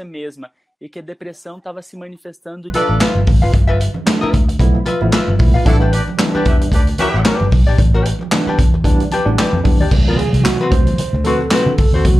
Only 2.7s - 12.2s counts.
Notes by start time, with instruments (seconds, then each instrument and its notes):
2.73 horn section D4 A4 B4 D5, hollow-body jazz guitar F4 B4 E5, closed hi-hat, muted conga, high conga
2.89 fingered electric bass A1, muted hollow-body jazz guitar stroke
3.00 hollow-body jazz guitar F4 B4 E5, snare, clap, closed hi-hat, muted conga
3.15 fingered electric bass G1, high conga
3.27 fingered electric bass A1, muted hollow-body jazz guitar stroke, kick, open hi-hat, low conga
3.42 fingered electric bass G#1, hollow-body jazz guitar F4 B4 F5
3.53 fingered electric bass G1, muted hollow-body jazz guitar stroke, kick, closed hi-hat
3.67 hollow-body jazz guitar F4 B4 E5
3.80 muted hollow-body jazz guitar stroke, closed hi-hat, muted conga
3.94 muted hollow-body jazz guitar stroke, high conga
4.06 tine electric piano F3 A3 B3 D4, muted hollow-body jazz guitar stroke, snare, clap, closed hi-hat, muted conga
4.21 hollow-body jazz guitar F4 B4 E5, muted fingered electric bass stroke
4.33 fingered electric bass D2, kick, closed hi-hat, muted conga, low conga
4.48 muted hollow-body jazz guitar stroke, closed hi-hat
4.59 fingered electric bass B1, tine electric piano F3 A3 B3 E4, muted hollow-body jazz guitar stroke, kick, closed hi-hat
4.75 muted hollow-body jazz guitar stroke
4.86 hollow-body jazz guitar F4 B4 E5, closed hi-hat, muted conga, high conga
5.01 fingered electric bass A1, tine electric piano F3 A3 B3 E4, muted hollow-body jazz guitar stroke
5.12 hollow-body jazz guitar F4 B4 E5, snare, clap, closed hi-hat, muted conga
5.28 fingered electric bass G1, high conga
5.39 fingered electric bass B1, tine electric piano F3 A3 B3 E4, muted hollow-body jazz guitar stroke, kick, open hi-hat, muted conga, low conga
5.54 fingered electric bass A#1, hollow-body jazz guitar F4 B4 F5
5.65 fingered electric bass A1, tine electric piano E3 G3 B3 D4, horn section A3 D4 E4 A4, muted hollow-body jazz guitar stroke, kick, closed hi-hat, muted conga
5.80 hollow-body jazz guitar D4 G4 B4
5.92 horn section D4 G4 B4 D5, muted hollow-body jazz guitar stroke, closed hi-hat
6.08 muted hollow-body jazz guitar stroke, high conga
6.18 tine electric piano E3 G3 B3 D4, muted hollow-body jazz guitar stroke, snare, clap, closed hi-hat, muted conga
6.33 horn section D4 G4 B4 D5, hollow-body jazz guitar D4 G4 B4, muted fingered electric bass stroke
6.45 fingered electric bass E2, horn section E4 G4 B4 E5, muted hollow-body jazz guitar stroke, kick, closed hi-hat, low conga
6.61 muted hollow-body jazz guitar stroke, closed hi-hat
6.72 fingered electric bass D2, horn section D4 G4 B4 D5, muted hollow-body jazz guitar stroke, kick, closed hi-hat, muted conga
6.87 muted hollow-body jazz guitar stroke, closed hi-hat
6.97 hollow-body jazz guitar D4 G4, horn section E4 G4 B4 E5, closed hi-hat, muted conga, high conga
7.02 hollow-body jazz guitar B4
7.14 fingered electric bass A1, muted hollow-body jazz guitar stroke
7.24 hollow-body jazz guitar D4 G4 B4, snare, clap, closed hi-hat
7.40 fingered electric bass G1, high conga
7.51 fingered electric bass B1, muted hollow-body jazz guitar stroke, kick, open hi-hat, muted conga, low conga
7.67 fingered electric bass A#1, hollow-body jazz guitar D4 G4 D5
7.78 fingered electric bass A1, muted hollow-body jazz guitar stroke, kick, closed hi-hat, muted conga
7.94 hollow-body jazz guitar D4 G4 B4
8.05 muted hollow-body jazz guitar stroke, closed hi-hat
8.19 muted hollow-body jazz guitar stroke, high conga
8.31 tine electric piano E3 G3 B3 D4, muted hollow-body jazz guitar stroke, snare, clap, closed hi-hat, muted conga
8.47 hollow-body jazz guitar D4 G4 B4, muted fingered electric bass stroke
8.58 fingered electric bass E2, muted hollow-body jazz guitar stroke, kick, closed hi-hat, low conga
8.74 muted hollow-body jazz guitar stroke
8.84 fingered electric bass D2, tine electric piano E3 G3 B3 D4, muted hollow-body jazz guitar stroke, kick, closed hi-hat
9.00 muted hollow-body jazz guitar stroke, closed hi-hat
9.11 hollow-body jazz guitar D4 G4 B4, closed hi-hat, high conga
9.25 fingered electric bass A1, tine electric piano E3 G3 B3 D4, muted hollow-body jazz guitar stroke
9.38 hollow-body jazz guitar D4 G4 B4, snare, clap, closed hi-hat
9.53 fingered electric bass F2, high conga
9.63 fingered electric bass E2, tine electric piano E3 G3 B3 D4, muted hollow-body jazz guitar stroke, kick, open hi-hat, muted conga, low conga
9.79 fingered electric bass D#2, hollow-body jazz guitar D4 G4 D5
9.90 fingered electric bass D2, tine electric piano B2 C3 E3 F#3, muted hollow-body jazz guitar stroke, kick, crash, low conga
10.08 hollow-body jazz guitar C4 F#4 B4
10.18 tine electric piano G#4, muted hollow-body jazz guitar stroke, closed hi-hat
10.33 fingered electric bass C2, muted hollow-body jazz guitar stroke, closed hi-hat, high conga
10.44 tine electric piano F#4, muted hollow-body jazz guitar stroke, snare, clap, closed hi-hat, muted conga
10.61 hollow-body jazz guitar C4 F#4 B4
10.70 fingered electric bass D2, tine electric piano C3 E3 F#3 B3 C5, muted hollow-body jazz guitar stroke, kick, closed hi-hat, low conga
10.85 muted hollow-body jazz guitar stroke, closed hi-hat, high conga
10.98 muted fingered electric bass stroke, muted hollow-body jazz guitar stroke, closed hi-hat, muted conga
11.13 fingered electric bass D2, muted hollow-body jazz guitar stroke
11.24 hollow-body jazz guitar C4 F#4 B4, tine electric piano A4, closed hi-hat, high conga
11.41 muted hollow-body jazz guitar stroke
11.50 hollow-body jazz guitar C4 F#4 B4, snare, clap, closed hi-hat, muted conga
11.66 fingered electric bass D3, high conga
11.78 tine electric piano A4, muted hollow-body jazz guitar stroke, kick, open hi-hat, low conga
11.93 fingered electric bass D#2, hollow-body jazz guitar C4 F#4 C5
12.05 fingered electric bass D2, tine electric piano C3 E3 F#3 B3 F#4, muted hollow-body jazz guitar stroke, kick, closed hi-hat, muted conga, low conga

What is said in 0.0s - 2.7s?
mesma e que a depressão estava se manifestando